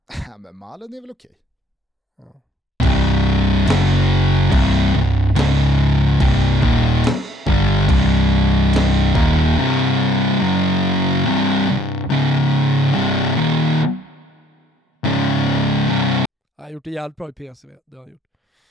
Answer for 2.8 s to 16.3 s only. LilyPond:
<<
  \new Staff \with { instrumentName = "Distorted electric guitar" } { \clef bass \time 4/4 \key c \phrygian \tempo 4 = 71 <c, g, c>4 <fis, cis fis>4 <c, g, c>8 <c, g,>8 <des, aes, des>4 | <c, g, c>8 <ees, bes, ees>8 r8 <g, d g>8 <c, g, c>4. <ees, bes, ees>8 | <c, g, c>4 <fis, cis fis>4 <c, g, c>8 <c, g,>8 <des, aes, des>4 | <c, g, c>8 <ees, bes, ees>8 r4. <des, aes, des>4 <c, g, c>8 | }
  \new Staff \with { instrumentName = "Distorted electric guitar" } { \clef bass \time 4/4 \key c \phrygian <c, g, c>4 <fis, cis fis>4 <c, g, c>8 <c, g,>8 <des, aes, des>4 | <c, g, c>8 <ees, bes, ees>8 r8 <g, d g>8 <c, g, c>4. <ees, bes, ees>8 | <c, g, c>4 <fis, cis fis>4 <c, g, c>8 <c, g,>8 <des, aes, des>4 | <c, g, c>8 <ees, bes, ees>8 r4. <des, aes, des>4 <c, g, c>8 | }
  \new Staff \with { instrumentName = "Picked electric bass" } { \clef bass \time 4/4 \key c \phrygian c,,4 fis,,4 c,,8 c,,8 des,,4 | c,,8 ees,,8 r8 g,,8 c,,4. ees,,8 | r1 | r1 | }
  \new DrumStaff \with { instrumentName = "Drums" } \drummode { \time 4/4 <cymc bd>4 <cymc sn>4 <cymc bd>4 <cymc sn>4 | <cymc bd>8 bd8 <cymc sn>8 bd8 <cymc bd>4 <cymc sn>8 bd8 | r4 r4 r4 r4 | r4 r4 r4 r4 | }
>>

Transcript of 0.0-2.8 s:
Ja, men Malen är väl okej. Han